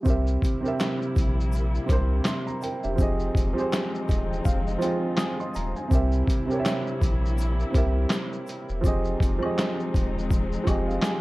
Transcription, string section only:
0.05 2.95 C3 medium
0.05 2.95 G3 medium
0.05 2.95 A#3 medium
0.05 2.95 E4 medium
2.99 5.88 F3 medium
2.99 5.88 G#3 medium
2.99 5.88 C4 medium
2.99 5.88 D#4 medium
5.91 8.81 C3 medium
5.91 8.81 G3 medium
5.91 8.81 A#3 medium
5.91 8.81 E4 medium
8.84 11.21 F3 medium
8.84 11.21 G#3 medium
8.84 11.21 C4 medium
8.84 11.21 D#4 medium

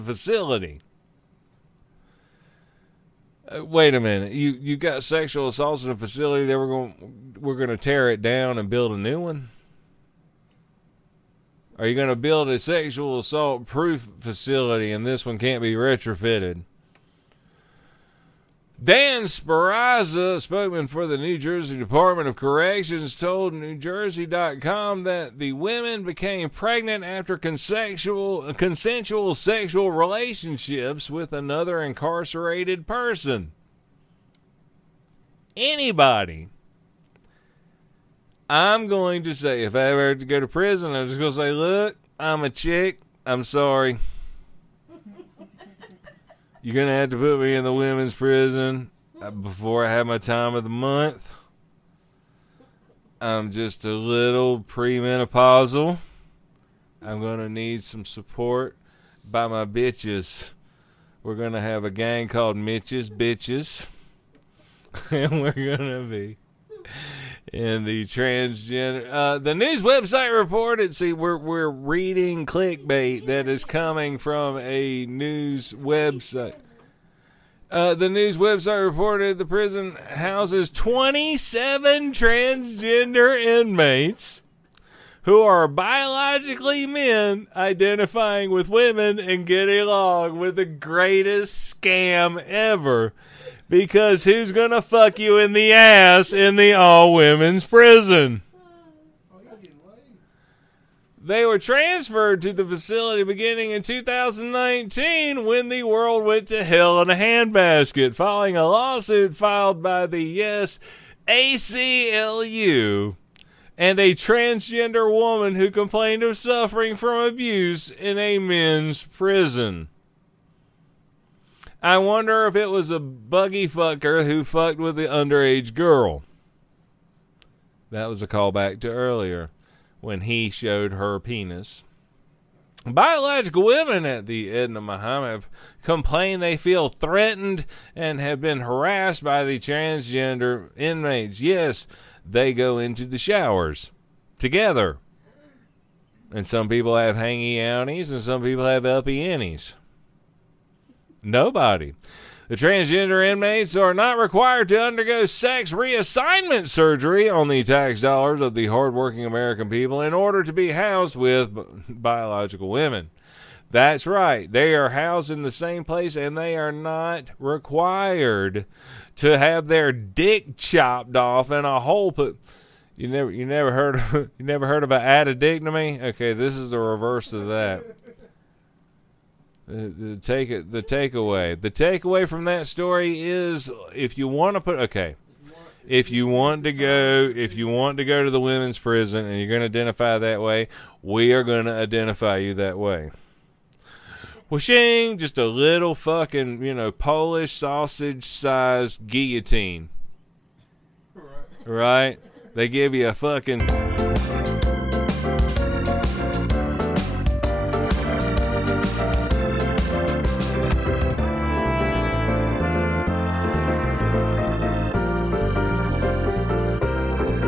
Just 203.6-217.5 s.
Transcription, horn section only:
211.18 212.55 E3 medium
211.18 212.55 A3 medium
211.18 212.55 C4 medium
211.18 212.55 E4 loud
212.59 213.03 F3 medium
212.59 213.03 A3 medium
212.59 213.06 D4 medium
212.59 213.03 F4 medium
213.07 214.73 D#3 medium
213.07 214.73 A3 medium
213.07 214.77 C4 medium

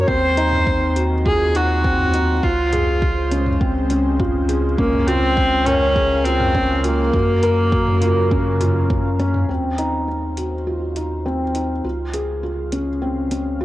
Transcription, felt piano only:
0.00 0.10 C#4 medium
0.00 0.10 A#4 medium
0.08 0.36 C4 medium
0.37 0.65 D#4 medium
0.67 0.95 C4 medium
0.96 1.13 F#4 medium
1.26 1.53 F4 medium
1.55 1.83 D#4 medium
1.85 2.01 C4 medium
2.14 2.31 D#4 medium
2.43 2.71 F4 medium
2.73 3.01 G#4 medium
3.02 3.30 F4 medium
3.31 3.48 C#4 medium
3.61 3.89 C4 medium
3.90 4.18 C#4 medium
4.20 4.48 F4 medium
4.49 4.66 G#4 medium
4.79 5.06 C#4 medium
5.08 5.36 F4 loud
5.37 5.65 C#4 medium
5.67 5.83 A#4 medium
5.96 6.24 G#4 medium
6.25 6.53 F4 medium
6.55 6.72 C#4 medium
6.84 7.01 F4 medium
7.14 7.42 F#4 medium
7.43 7.71 A#4 loud
7.73 8.01 F#4 medium
8.02 8.19 F4 medium
8.31 8.59 C#4 medium
8.61 8.89 F4 medium
8.90 9.18 C#4 medium
9.19 9.47 C#4 loud
9.49 9.77 C4 medium
9.78 10.06 D#4 medium
10.08 10.36 C4 medium
10.37 10.54 F#4 medium
10.67 10.95 F4 medium
10.96 11.24 D#4 medium
11.26 11.42 C4 medium
11.55 11.72 D#4 medium
11.84 12.12 F4 medium
12.14 12.42 G#4 medium
12.43 12.71 F4 medium
12.72 12.89 C#4 medium
13.02 13.30 C4 medium
13.31 13.59 C#4 medium
13.61 13.65 F4 medium

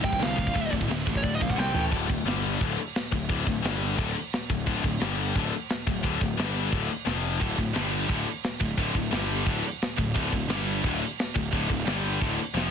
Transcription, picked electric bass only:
0.04 0.17 D1 medium
0.18 0.46 C2 loud
0.55 0.69 D1 loud
0.73 0.86 D1 medium
0.88 1.02 D1 loud
1.07 1.20 A1 loud
1.23 1.37 D1 loud
1.42 1.55 B1 loud
1.56 1.70 C2 medium
1.73 1.87 A1 loud
1.92 2.08 D1 medium
2.09 2.23 D1 medium
2.24 2.57 G1 loud
2.61 2.77 D1 loud
3.13 3.28 D1 medium
3.30 3.46 D1 medium
3.47 3.62 D1 medium
3.63 3.95 G1 loud
3.99 4.14 D1 loud
4.50 4.66 D1 medium
4.67 4.83 D1 medium
4.84 5.00 D1 medium
5.01 5.33 G1 loud
5.35 5.51 D1 loud
5.87 6.03 D1 medium
6.04 6.20 D1 medium
6.21 6.37 D1 medium
6.39 6.70 G1 loud
6.72 6.88 D1 loud
7.07 7.38 F1 loud
7.41 7.57 D1 loud
7.58 7.74 D1 medium
7.76 8.07 G1 loud
8.09 8.25 D1 loud
8.61 8.77 D1 medium
8.77 8.94 D1 medium
8.95 9.11 D1 medium
9.12 9.44 G1 loud
9.46 9.62 D1 loud
9.99 10.14 D1 medium
10.16 10.32 D1 medium
10.33 10.48 D1 medium
10.49 10.81 G1 loud
10.84 11.00 D1 loud
11.36 11.52 D1 medium
11.53 11.69 D1 medium
11.70 11.85 D1 medium
11.86 12.18 G1 loud
12.21 12.37 D1 loud
12.54 12.71 F1 loud

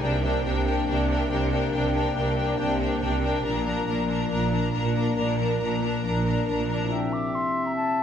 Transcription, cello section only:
0.04 0.41 C3 medium
0.46 0.83 C3 soft
0.89 1.27 C3 medium
1.31 1.69 C3 medium
1.74 2.12 C3 medium
2.16 2.54 C3 soft
2.59 2.97 C3 soft
3.02 3.40 C3 soft
3.45 3.83 A#2 soft
3.88 4.26 A#2 soft
4.31 4.69 A#2 soft
4.74 5.12 A#2 soft
5.19 5.56 A#2 soft
5.62 6.00 A#2 soft
6.05 6.43 A#2 soft
6.49 6.87 A#2 soft

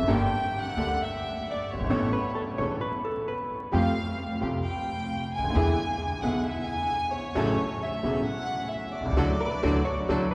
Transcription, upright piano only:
0.03 0.09 F#2 medium
0.07 0.28 G1 medium
0.07 0.28 G2 medium
0.07 0.27 G3 medium
0.07 0.27 A#3 medium
0.07 0.28 D4 medium
0.07 0.28 A4 medium
0.77 0.96 D2 medium
0.77 0.96 D3 soft
0.77 0.96 G3 soft
0.77 0.96 A#3 soft
0.77 0.96 D4 soft
0.77 0.97 A4 soft
1.73 1.79 F#1 soft
1.79 1.85 G1 medium
1.84 1.90 G#1 medium
1.90 2.09 A1 medium
1.90 2.09 A2 medium
1.90 2.09 E3 medium
1.90 2.09 B3 medium
1.90 2.09 C#4 medium
1.90 2.10 A4 medium
2.59 2.78 E1 soft
2.59 2.78 E2 soft
2.59 2.78 E3 soft
2.59 2.78 B3 soft
2.59 2.78 C#4 soft
2.59 2.78 A4 soft
3.72 3.92 F2 medium
3.72 3.92 F3 medium
3.72 3.92 A3 medium
3.72 3.92 C4 medium
3.72 3.92 G4 medium
4.41 4.60 C2 soft
4.41 4.61 C3 soft
4.41 4.60 F3 soft
4.41 4.60 A3 soft
4.41 4.61 C4 soft
4.41 4.61 G4 soft
5.39 5.44 C#2 soft
5.44 5.49 D2 soft
5.50 5.55 D#2 medium
5.56 5.74 E2 medium
5.56 5.74 D3 medium
5.56 5.74 E3 medium
5.56 5.74 G#3 medium
5.56 5.74 B3 medium
5.56 5.75 E4 medium
6.23 6.42 B1 medium
6.23 6.42 B2 medium
6.23 6.42 D3 soft
6.23 6.42 G#3 soft
6.23 6.42 B3 soft
6.23 6.42 E4 soft
7.35 7.55 A1 medium
7.35 7.55 A2 medium
7.35 7.55 C#3 medium
7.35 7.55 F#3 medium
7.35 7.55 A3 medium
7.35 7.55 E4 medium
8.03 8.23 E1 medium
8.03 8.23 E2 medium
8.03 8.23 C#3 soft
8.03 8.23 F#3 soft
8.03 8.23 A3 soft
8.03 8.23 E4 soft
9.01 9.06 B1 soft
9.06 9.12 C2 medium
9.11 9.17 C#2 medium
9.17 9.32 A2 medium
9.17 9.32 D3 medium
9.17 9.32 F#3 medium
9.63 9.78 A2 medium
9.63 9.78 D3 medium
9.63 9.78 F#3 medium
10.09 10.24 A2 medium
10.09 10.24 D3 medium
10.09 10.24 F#3 medium

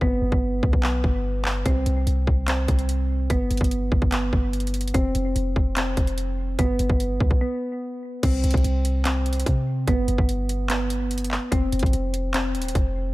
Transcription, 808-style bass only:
0.01 0.21 G1 loud
0.22 0.32 G1 loud
0.32 0.62 G1 loud
0.63 0.72 D2 loud
0.73 1.03 B1 loud
1.04 1.63 G1 loud
1.66 1.85 C2 loud
1.86 2.06 C2 loud
2.07 2.26 C2 loud
2.27 2.67 C2 loud
2.68 3.28 C2 loud
3.30 3.50 G1 loud
3.51 3.60 G1 loud
3.61 3.90 G1 loud
3.92 4.01 G1 loud
4.02 4.31 G1 loud
4.33 4.92 G1 loud
4.94 5.14 F1 loud
5.15 5.35 F1 loud
5.36 5.55 F1 loud
5.56 5.96 F1 loud
5.97 6.56 F1 loud
6.59 6.78 G1 loud
6.79 6.89 G1 loud
6.90 7.19 G1 loud
7.20 7.30 D2 loud
7.31 7.40 B1 loud
8.23 8.43 C2 loud
8.44 8.53 C2 loud
8.54 8.64 C2 loud
8.64 9.43 C2 loud
9.46 9.86 C3 loud
9.87 10.07 G1 loud
10.08 10.18 G1 loud
10.18 11.38 G1 loud
11.52 11.72 F1 loud
11.72 11.82 F1 loud
11.83 11.93 G#1 loud
11.93 12.56 F1 loud
12.55 12.74 D#1 loud
12.75 13.13 F1 loud

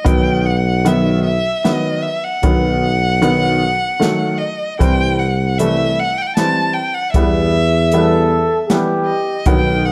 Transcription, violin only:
0.07 0.47 G5 medium
0.46 0.88 F#5 medium
0.87 1.24 E5 medium
1.24 1.65 E5 medium
1.63 2.03 D#5 medium
2.02 2.25 E5 medium
2.24 4.40 F#5 medium
4.38 4.78 D#5 medium
4.81 5.21 G5 loud
5.19 5.60 F#5 medium
5.58 6.01 E5 medium
6.00 6.19 F#5 medium
6.18 6.28 F#5 medium
6.18 6.23 G5 medium
6.27 6.36 G5 medium
6.37 6.75 A5 medium
6.74 6.96 G5 medium
6.95 7.12 F#5 medium
7.13 8.64 E5 loud
9.06 9.47 D#5 medium
9.46 9.87 G5 medium
9.86 9.91 F#5 medium

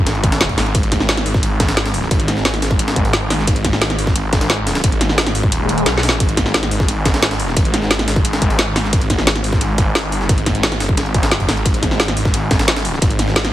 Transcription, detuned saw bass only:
0.07 0.56 G#1 loud
0.58 0.73 G#1 loud
0.75 1.25 G#1 medium
1.26 1.59 G#1 loud
1.60 2.10 G#1 loud
2.11 2.61 G#1 medium
2.62 2.95 G#1 loud
2.96 3.46 G#1 loud
3.47 3.97 G#1 loud
3.99 4.31 G#1 loud
4.33 4.82 G#1 loud
4.84 5.34 G#1 loud
5.35 5.51 G#1 loud
5.52 5.85 D#1 loud
5.86 6.19 B1 medium
6.20 6.70 G#1 loud
6.71 7.04 G#1 loud
7.05 7.55 G#1 loud
7.57 8.06 G#1 loud
8.08 8.40 G#1 loud
8.42 8.92 G#1 loud
8.93 9.43 G#1 loud
9.44 9.77 G#1 loud
9.78 10.28 G#1 loud
10.29 10.79 G#1 loud
10.80 10.96 F#1 loud
10.97 11.47 G#1 loud
11.49 11.64 G#1 loud
11.66 12.15 G#1 medium
12.17 12.50 G#1 loud
12.51 13.01 G#1 loud
13.02 13.52 G#1 loud

